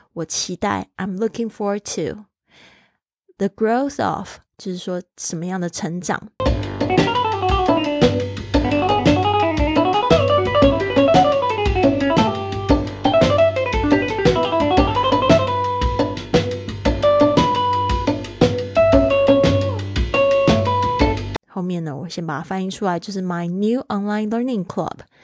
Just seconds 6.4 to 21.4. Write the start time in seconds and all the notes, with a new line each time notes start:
6.46 G1 D4, kick, ride
6.63 ride
6.80 D4, ride
6.90 F#4
6.98 G2 D4 G4, snare, ride
7.07 A#4
7.15 B4, ride
7.24 A4
7.32 G4, ride
7.42 F#4
7.48 G1 G4, kick, ride
7.59 F#4
7.66 D4 E4, ride
7.77 D#4
7.84 D4, ride
8.02 G2 B3, snare, ride
8.20 ride
8.37 G1, ride
8.54 G1 D4, kick, ride
8.64 B3
8.71 D4, ride
8.82 F#4
8.89 D4 G#4, ride
8.98 B3
9.06 G2 D4, snare, ride
9.16 F#4
9.23 G#4, ride
9.34 G#4
9.40 E4, ride
9.51 D#4
9.57 G1 D4, kick, ride
9.68 D#4
9.75 D4 E4, ride
9.85 F#4
9.93 G#4, snare, ride
10.03 B4
10.10 G2 B3 E5, snare, ride
10.20 C#5
10.28 D5, ride
10.38 F#4
10.45 G1 B4, ride
10.55 D5
10.62 G1 C#4 C#5, kick, ride
10.72 E4
10.80 G4, ride
10.90 B4
10.96 C#4 C#5, ride
11.08 E5
11.14 G2 C#4 F#5, snare, ride
11.25 D5
11.32 C#5, ride
11.42 B4
11.49 A4, ride
11.58 G#4
11.65 G1 G4, kick, ride
11.75 F#4
11.83 C#4 E4, ride
11.94 D4
12.00 C#4, ride
12.10 E4
12.17 G2 A3 A4, snare, ride
12.27 G4
12.35 ride
12.52 G1, ride
12.69 G1 D4, kick, ride
12.87 ride
13.04 D4 G5, ride
13.14 E5
13.21 G2 D4 C5, snare, ride
13.30 D5
13.38 E5, ride
13.56 C5, ride
13.66 B4
13.72 G1 A4, kick, ride
13.84 D4
13.90 D4 G4, ride
14.02 B4
14.08 A4, snare, ride
14.18 G4
14.25 G2 B3 F#4, kick, snare, ride
14.36 E4
14.43 G4, ride
14.52 E4
14.60 G1 D4, ride
14.71 F#4
14.77 G1 D4 G4, kick, ride
14.87 A4
14.95 B4, ride
15.04 C5
15.12 D4 B4, ride
15.22 C5
15.29 G2 D4 E5, snare, ride
15.39 C5
15.47 B4, ride
15.64 ride
15.81 G1, kick, ride
15.99 D4, ride
16.17 snare, ride
16.33 G2 B3, snare, ride
16.51 ride
16.68 G1, ride
16.85 G1 D4, kick, ride
17.02 D5, ride
17.20 D4, ride
17.37 G2 D4 B4, snare, ride
17.55 B4, ride
17.73 ride
17.89 G1, kick, ride
18.07 D4, ride
18.24 ride
18.41 G2 B3, snare, ride
18.58 ride
18.75 G1 E5, ride
18.92 G1 C#4, kick, ride
19.10 C#5, ride
19.27 C#4 C#5, ride
19.44 G2 C#4, snare, ride
19.61 ride
19.79 ride
19.96 G1, kick, ride
20.14 C#4 C#5, ride
20.31 ride
20.47 G2 A3, snare, ride
20.65 B4, ride
20.82 G1, ride
20.99 G1 D4 A4, kick, ride
21.17 ride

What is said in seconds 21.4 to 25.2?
后面呢，我先把它翻译出来，就是 my new online learning club，